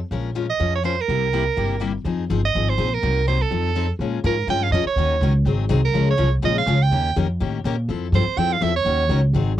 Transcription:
0.11 A#1 F3 G#3 C#4 F4 A#4
0.35 F3 G#3 C#4 F4 A#4
0.50 D#5
0.59 F2 F3 G#3 C#4 F4 A#4
0.76 C#5
0.83 F3 G#3 C#4 F4 A#4 C5
1.01 A#4
1.08 C2 C3 G3 A#3 E4 G4
1.33 C3 G3 A#3 E4 G4
1.56 G1 C3 G3 A#3 E4 G4
1.80 C3 G3 A#3 E4 G4
2.05 F2 F3 C4 D#4 G#4
2.30 G1 F3 C4 D#4 G#4
2.45 D#5
2.55 G#1 F3 C4 D#4 G#4
2.69 C5
2.78 A#1 F3 C4 D#4 G#4
2.94 A#4
3.02 C2 C3 F#3 A#3 D#4 A#4
3.27 C3 F#3 A#3 D#4 A#4 C5
3.42 A4
3.51 F2 F3 C4 D#4 A4
3.75 F3 C4 D#4 A4
3.99 A#2 F3 G#3 C#4 F4 A#4
4.24 G#2 F3 G#3 C#4 F4 A#4
4.47 G2 F3 G#3 C#4 F4 A#4 G5
4.63 F5
4.71 F2 F3 G#3 C#4 F4 A#4 D#5
4.85 C#5, muted upright bass stroke
4.96 D#2 D#3 F#3 C#4 D#4 A#4
5.21 C#2 D#3 F#3 C#4 D#4 A#4
5.45 G#1 D#3 F#3 C4 D#4 G#4
5.69 C2 D#3 F#3 C4 D#4 G#4
5.85 A#4
5.93 C#2 C#3 F3 G#3 C#4 F4 A#4
6.11 C#5
6.17 C2 C#3 F3 G#3 C#4 F4 A#4
6.42 A#1 C#3 F3 G#3 C#4 F4 A#4 D#5
6.58 F5
6.66 C#2 C#3 F3 G#3 C#4 F4 A#4
6.82 G5
6.91 D#2 D#3 A#3 C#4 G4 A#4
7.16 F2 D#3 A#3 C#4 G4 A#4
7.40 A2 D#3 A#3 C#4 G4 A#4
7.64 A#2 D#3 A#3 C#4 G4 A#4
7.89 F2 F3 C4 E4 A4
8.12 G2 F3 C4 E4 A4 C5
8.27 muted upright bass stroke
8.37 F2 F3 C4 E4 A4 G5
8.53 F5
8.61 E2 F3 C4 E4 A4 E5
8.76 C#5
8.85 D#2 D#3 F#3 C#4 D#4 A#4
9.09 C#2 D#3 F#3 C#4 D#4 A#4
9.33 G#1 D#3 F#3 C4 D#4 G#4

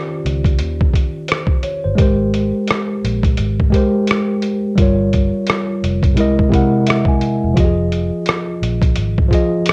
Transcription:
Already playing: D#3 C#4 F4 G4 C5
0.25 C#2, closed hi-hat
0.44 kick, closed hi-hat
0.59 D#2, closed hi-hat
0.81 kick
0.94 kick, closed hi-hat
1.28 C5, cross-stick, closed hi-hat
1.47 kick
1.63 C#5, closed hi-hat
1.84 G1 C5
1.95 G#1 G#3 G4 A#4, kick, closed hi-hat
2.02 C5
2.34 closed hi-hat
2.68 cross-stick, closed hi-hat
3.04 A#1, closed hi-hat
3.23 kick, closed hi-hat
3.37 G#1, closed hi-hat
3.60 kick
3.70 G#3 G4 A#4, kick, closed hi-hat
3.76 C5
4.07 cross-stick, closed hi-hat
4.42 closed hi-hat
4.75 G1 G3 F4 A#4, kick, closed hi-hat
4.82 C#5
5.13 kick, closed hi-hat
5.47 cross-stick, closed hi-hat
5.84 F1, closed hi-hat
6.03 kick, closed hi-hat
6.14 C2 C3 G#3 E4, closed hi-hat
6.19 A#4 D#5
6.39 kick
6.49 C3 G#3 E4, kick
6.54 A#4 F#5, closed hi-hat
6.87 E5, cross-stick, closed hi-hat
7.05 G#5, kick
7.21 closed hi-hat
7.44 E1
7.54 F1 F3 F4, kick, closed hi-hat
7.58 G4 D#5
7.65 G#4
7.92 closed hi-hat
8.26 cross-stick, closed hi-hat
8.62 A#1, closed hi-hat
8.82 kick, closed hi-hat
8.96 G#1, closed hi-hat
9.18 kick
9.28 F3 F4 G#4, kick
9.33 D#5, closed hi-hat
9.66 cross-stick, closed hi-hat

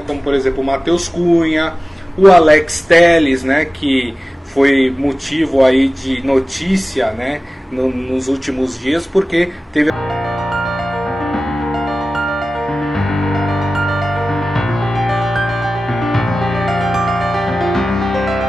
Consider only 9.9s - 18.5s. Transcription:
Already playing: A#1 F2
9.96 A#4
10.10 F5
10.24 D5
10.38 A#5
10.52 F6
10.65 D5
10.79 F5
10.93 A#4
11.06 F2
11.20 D4
11.34 D2
11.47 D3
11.60 A#4
11.74 F5
11.87 D5
12.01 A#5
12.15 F6
12.28 D5
12.42 F5
12.55 A#4
12.68 D3
12.82 D4
12.94 G1 G2
13.09 D3
13.22 A#4
13.35 F5
13.48 D5
13.62 A#5
13.75 F6
13.88 D5
14.02 F5
14.15 A#4
14.29 D3
14.42 D4
14.55 A#1
14.69 A#2
14.82 G4
14.95 G5
15.09 D5
15.22 G5
15.36 G6
15.49 D5
15.62 G5
15.75 G4
15.88 A#2
16.02 D4
16.14 A#1
16.28 F2
16.41 G4
16.54 D5
16.68 F5
16.81 G5
16.94 D6
17.08 F5
17.21 D5
17.34 G4
17.48 F2
17.61 F4
17.75 C2
17.88 G2
18.01 G4
18.14 C5
18.27 E5
18.41 G5

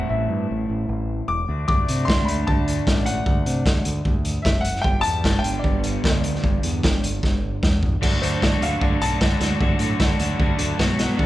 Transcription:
Already playing: A2 E3 G3 A3 C4 E4 G4
0.09 A1 E5
0.30 G2
0.51 A1
0.70 A1
0.89 A1
1.28 E1 D6
1.47 D2 D3 A3 D4 F#4
1.68 D2 D6, kick
1.88 C3, closed hi-hat
2.05 D2 C6, kick
2.10 snare
2.25 D2 B5, closed hi-hat
2.47 D2 A5, kick
2.68 closed hi-hat
2.87 A1, kick, snare
3.06 F#5, closed hi-hat
3.26 D2, kick
3.46 C3, closed hi-hat
3.65 D2, kick, snare
3.85 D2, closed hi-hat
4.05 D2, kick
4.25 closed hi-hat
4.42 F#1 E5, kick, snare
4.61 F#5, closed hi-hat
4.76 snare
4.82 G1 G2 D3 G3 B3 D4 G4 G5, kick
5.01 A5, closed hi-hat
5.06 E2
5.24 G1, kick, snare
5.39 G5
5.44 G1, closed hi-hat
5.59 D5
5.64 G1, kick
5.84 closed hi-hat
6.04 D2, kick, snare
6.24 closed hi-hat
6.35 snare
6.44 G1, kick
6.63 E2, closed hi-hat
6.83 G1, kick, snare
7.03 G1, closed hi-hat
7.23 G1, kick, snare
7.63 E2, kick, snare
7.83 kick
8.02 D2 D3 F#3 A3 D4 F#4 A4, kick, crash
8.21 D2 D3 F#3 A3 D4 F#4 A4 C5, closed hi-hat
8.40 D2 D3 F#3 A3 D4 F#4 A4 D5, kick, snare
8.61 D2 D3 F#3 A3 D4 F#4 A4 F5, closed hi-hat
8.81 D2 D3 F#3 A3 D4 F#4 A4, kick
9.01 B1 D3 F#3 A3 D4 F#4 A4 A5, closed hi-hat
9.21 D2 D3 F#3 A3 D4 F#4 A4, kick, snare
9.39 D2 D3 F#3 A3 D4 F#4 A4, snare, closed hi-hat
9.60 D2 D3 F#3 A3 D4 F#4 A4, kick
9.79 A2 D3 F#3 A3 D4 F#4 A4, closed hi-hat
9.99 D2 D3 F#3 A3 D4 F#4 A4, kick, snare
10.19 D2 D3 F#3 A3 D4 F#4 A4, closed hi-hat
10.38 D2 D3 F#3 A3 D4 F#4 A4, kick
10.57 D2 D3 F#3 A3 D4 F#4 A4, closed hi-hat
10.77 B1 B2 F#3 B3 F#4, kick, snare
10.99 B2 F#3 B3 F#4, snare, closed hi-hat
11.17 D2 D3 D4 F#4 A4, kick

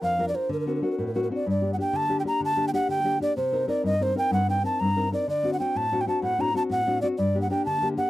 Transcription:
Already playing: D4 F4 A#4
0.02 F2 F5
0.18 D4 F4 A#4
0.28 D5
0.34 D4 F4 A#4 C5
0.49 D3 A#4
0.60 A#4
0.66 C4 D4 F#4 A#4
0.76 A#4
0.81 C4 D4 F#4 A#4
0.91 A#4
0.98 A2 A#4
1.07 A#4
1.15 C4 D4 F#4 A#4
1.23 A#4
1.30 C4 D4 F#4
1.35 D5
1.46 G2 D5
1.61 A#3 D4 G4
1.73 F#5
1.78 A#3 D4 G4 G5
1.93 D3 A5
2.09 A#3 D4 G4
2.20 G5
2.24 A#3 D4 G4 A#5
2.40 D3
2.45 A5
2.56 A#3 D4 G4
2.68 G5
2.73 A#3 D4 G4 F#5
2.89 D3 G5
3.04 A#3 D4 G4
3.20 A#3 D4 G4 D5
3.37 C3 C5
3.52 C4 D#4 A#4
3.67 C4 D#4 A#4 D5
3.83 G2 D#5
4.00 C4 D#4 A#4 C5
4.15 C4 D#4 A#4 G5
4.31 G2 F#5
4.48 C4 D#4 A#4 G5
4.63 C4 D#4 A#4 A5
4.80 G2 A#5
4.96 C4 D#4 A#4
5.12 C4 D#4 A#4 D5
5.28 D3 D5
5.43 C4 D4 F#4
5.53 F#5
5.59 C4 D4 F#4 G5
5.75 A2 A5
5.92 C4 D4 F#4
6.01 G5
6.06 C4 D4 F#4 A5
6.22 A2 F#5
6.38 C4 D4 F#4 A#5
6.54 C4 D4 F#4 A5
6.69 A2 F#5
6.86 C4 D4 F#4
7.01 C4 D4 F#4 D5
7.18 G2 D5
7.34 A#3 D4 G4
7.42 F#5
7.50 A#3 D4 G4 G5
7.66 D3 A5
7.82 A#3 D4 G4
7.97 A#3 D4 G4 F#5

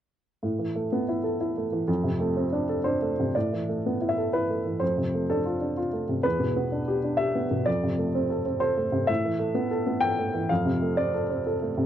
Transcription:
0.43 A2
0.59 E3
0.75 A3
0.92 B3
1.09 E4
1.24 A4
1.41 E4
1.57 A3
1.72 E3
1.88 F2
2.04 C3
2.20 A3
2.37 C4
2.52 D4
2.69 A4
2.84 D4 C5
3.02 A3
3.20 C3
3.35 A2 D5
3.52 E3
3.69 A3
3.86 B3
4.01 E4
4.09 E5
4.18 A4
4.33 E4 B4
4.50 A3
4.65 E3
4.80 F2 C5
4.98 C3
5.14 A3
5.30 D4 A4
5.45 F4
5.61 D4
5.77 F4
5.93 A3
6.09 C3
6.23 E2 B4
6.40 B2
6.56 B3
6.72 D4
6.88 G4
7.04 D4
7.17 G4 E5
7.35 B3
7.51 B2
7.66 F2 D5
7.83 C3
7.98 A3
8.15 C4
8.30 A4
8.46 C4
8.60 A4 C5
8.77 A3
8.92 C3
9.07 A2 E5
9.24 E3
9.39 A3
9.55 B3
9.71 A4
9.86 B3
10.01 A4 G5
10.19 A3
10.34 E3
10.49 F2 F5
10.65 C3
10.82 A3
10.97 C4 D5
11.14 A4
11.30 C4
11.47 A4
11.62 A3
11.78 C3

